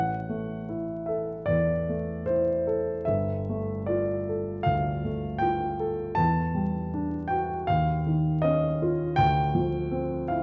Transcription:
Already playing: A1 F#5
0.29 A3
0.69 E4
1.06 A4 E5
1.46 E2 D5
1.89 A3
2.26 E4 C5
2.67 A4
3.05 G1 E5
3.49 A3
3.86 F4 D5
4.29 A4
4.63 D2 F5
5.05 A3
5.38 F4 G5
5.80 A4
6.15 E2 A5
6.55 G3
6.94 D4
7.28 F#4 G5
7.67 D#2 F5
8.06 D#3
8.42 C#4 D#5
8.82 F4
9.16 D2 G5
9.55 F3
9.91 C4
10.28 E4 F5

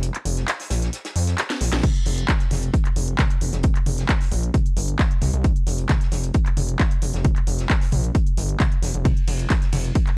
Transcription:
Already playing: F1
0.03 closed hi-hat
0.15 clap, closed hi-hat
0.25 F1, closed hi-hat, open hi-hat
0.37 snare, closed hi-hat
0.48 snare, clap, closed hi-hat
0.60 snare, open hi-hat
0.70 A#1, snare, closed hi-hat, open hi-hat
0.82 snare, closed hi-hat
0.93 snare, closed hi-hat
1.05 snare, closed hi-hat
1.15 F2, snare, open hi-hat
1.27 snare, closed hi-hat
1.38 snare, clap, closed hi-hat
1.50 snare, closed hi-hat
1.61 A#1, snare, closed hi-hat, open hi-hat
1.72 A#1, snare, closed hi-hat
1.83 kick, closed hi-hat, mid tom, crash
1.95 closed hi-hat
2.05 F1, closed hi-hat, open hi-hat
2.17 closed hi-hat
2.28 kick, snare, clap, closed hi-hat
2.40 snare, closed hi-hat
2.50 F1, snare, closed hi-hat, open hi-hat, mid tom
2.62 closed hi-hat
2.74 kick, closed hi-hat
2.85 clap, closed hi-hat
2.96 F1, closed hi-hat, open hi-hat
3.08 closed hi-hat
3.19 kick, snare, clap, closed hi-hat, mid tom
3.30 closed hi-hat
3.41 F1, closed hi-hat, open hi-hat
3.52 F1, snare, closed hi-hat
3.63 kick, closed hi-hat
3.75 clap, closed hi-hat
3.86 F1, closed hi-hat, open hi-hat, mid tom
3.98 snare, closed hi-hat
4.09 kick, snare, clap, closed hi-hat
4.21 snare, open hi-hat
4.31 A#1, closed hi-hat, open hi-hat
4.43 closed hi-hat
4.54 kick, closed hi-hat, mid tom
4.66 closed hi-hat
4.77 G1, closed hi-hat, open hi-hat
4.88 closed hi-hat
4.99 kick, snare, clap, closed hi-hat
5.11 closed hi-hat
5.21 C2, snare, closed hi-hat, open hi-hat, mid tom
5.33 C2, closed hi-hat
5.44 kick, closed hi-hat
5.56 closed hi-hat
5.67 F1, closed hi-hat, open hi-hat
5.78 closed hi-hat
5.89 kick, snare, clap, closed hi-hat, mid tom
6.01 snare, closed hi-hat
6.11 F1, snare, closed hi-hat, open hi-hat
6.24 closed hi-hat
6.34 kick, closed hi-hat
6.46 clap, closed hi-hat
6.57 F1, closed hi-hat, open hi-hat, mid tom
6.69 closed hi-hat
6.79 kick, snare, clap, closed hi-hat
6.91 closed hi-hat
7.02 F1, closed hi-hat, open hi-hat
7.14 F1, snare, closed hi-hat
7.25 kick, closed hi-hat, mid tom
7.36 clap, closed hi-hat
7.47 F1, closed hi-hat, open hi-hat
7.59 snare, closed hi-hat
7.70 kick, snare, clap, closed hi-hat
7.81 snare, open hi-hat
7.92 A#1, closed hi-hat, open hi-hat, mid tom
8.04 closed hi-hat
8.15 kick, closed hi-hat
8.27 closed hi-hat
8.37 G1, closed hi-hat, open hi-hat
8.49 closed hi-hat
8.59 kick, snare, clap, closed hi-hat, mid tom
8.72 closed hi-hat
8.82 F1, snare, closed hi-hat, open hi-hat
8.94 F1, closed hi-hat
9.05 kick, closed hi-hat, mid tom, ride
9.17 closed hi-hat
9.27 F1, closed hi-hat, open hi-hat, ride
9.39 closed hi-hat
9.50 kick, snare, clap, closed hi-hat, ride
9.62 snare, closed hi-hat
9.72 F1, snare, closed hi-hat, open hi-hat, mid tom, ride
9.85 closed hi-hat
9.95 kick, closed hi-hat, ride
10.07 clap, closed hi-hat

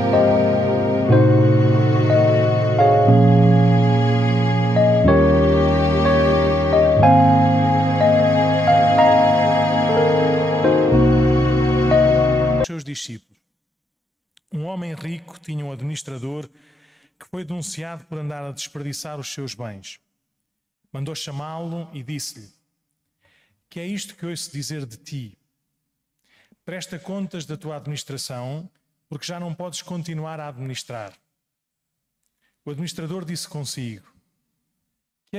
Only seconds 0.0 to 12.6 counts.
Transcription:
Already playing: G#2 C3 F3 G#3 A#3 C4 F4 G4 A#4 C5 F5
0.13 G4 C5 D#5
1.09 A2 C3 D#3 A3 D#4 F#4 C5
1.14 D#4
2.10 D#5
2.79 G#4 C#5 F5
3.07 A#2 F3 A#3 C#4 G#4
4.76 D#5
5.04 D#2 D#3 G3 A#3 C#4 F4 G4
5.08 G4 A#4 C#5
6.05 C#5
6.73 D#5
6.97 G#2 D#3
7.02 D#3 A#3 C4 G#4 C5 F5 G#5
7.08 F5
8.01 D#5
8.68 F5
8.98 D#5 F5 A#5
9.89 A4
9.97 A#4
10.64 D#4 F#4 C5
10.90 C2 C3 D#3 A#3 D#4 F#4
11.91 D#5
12.60 C5

